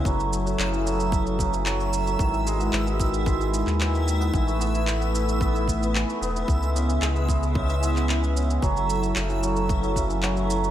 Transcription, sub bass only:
X:1
M:4/4
L:1/16
Q:1/4=112
K:F#dor
V:1 name="Sub bass" clef=bass
F,,,4 F,,,12 | G,,,4 G,,,6- G,,, D,,4- D,, | A,,,12- A,,, z E,,,2 | C,,4 C,,12 |
F,,,4 F,,,12 |]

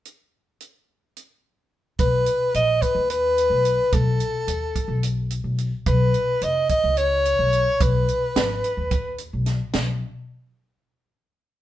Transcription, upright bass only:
X:1
M:7/8
L:1/16
Q:1/4=108
K:Blyd
V:1 name="Upright bass" clef=bass
z12 z2 | B,,,2 z2 A,,,2 z D,,4 B,,,2 z | B,,,2 z2 D,,2 z B,,,4 B,,,2 z | B,,,2 z2 E,,,2 z C,,4 B,,,2 z |
B,,,2 z2 G,,,2 z D,,4 B,,,2 z | B,,,2 z12 |]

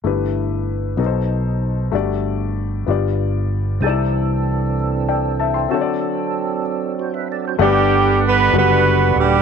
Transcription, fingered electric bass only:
X:1
M:6/8
L:1/8
Q:3/8=64
K:G
V:1 name="Fingered electric bass" clef=bass
G,,,3 B,,,3 | G,,,3 G,,,3 | C,,6 | z6 |
G,,,3 F,,,2 _E,,, |]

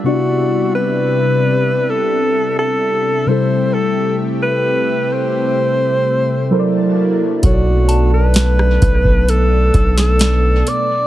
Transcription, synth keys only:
X:1
M:4/4
L:1/8
Q:1/4=65
K:Ador
V:1 name="Synth keys"
[C,B,DEd]6- [C,B,DEd] [C,G,EA]- | [C,G,EA]6 [F,EA^Acd]2 | [B,,F,A^cd]8 |]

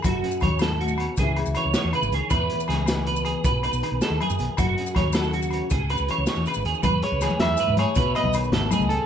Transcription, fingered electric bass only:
X:1
M:12/8
L:1/16
Q:3/8=106
K:E
V:1 name="Fingered electric bass" clef=bass
F,,,2 z2 D,,8 C,,3 C,, z C,, z E,, z G,,, C,, z | E,,2 z2 C,,8 B,,,3 B,,, z B,,, z D,, z F,, B,,, z | F,,,2 z2 D,,8 C,,3 C,, z C,, z E,, z G,,, D,, z | E,,2 z C,,2 z E,,2 z G,,2 z B,,,2 z B,,,3 G,,,2 z C,,2 z |]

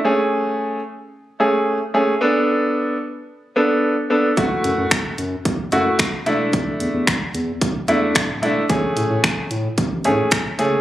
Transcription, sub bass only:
X:1
M:4/4
L:1/16
Q:1/4=111
K:A
V:1 name="Sub bass" clef=bass
z16 | z16 | F,,,2 F,, F,, F,,,2 F,,2 F,,,2 F,,2 B,,,2 E,,,2- | E,,,2 E,, E,, E,,,2 E,,2 E,,,2 E,,2 D,,,2 E,,,2 |
A,,,2 A,, A,, A,,,2 A,,2 A,,,2 A,,2 E,,,2 F,,,2 |]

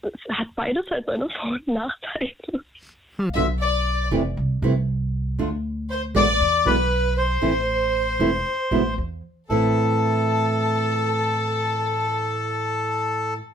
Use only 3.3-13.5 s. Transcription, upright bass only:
X:1
M:4/4
L:1/8
Q:1/4=117
K:Am
V:1 name="Upright bass" clef=bass
B,,,3 F,,, C,, C,,3 | D,,3 A,,, E,, B,,,3 | A,,,3 E,,, z A,,, E,, z | A,,, z6 z |
z8 |]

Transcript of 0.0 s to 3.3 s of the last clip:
Es hat beides halt seine Vor- und Nachteile.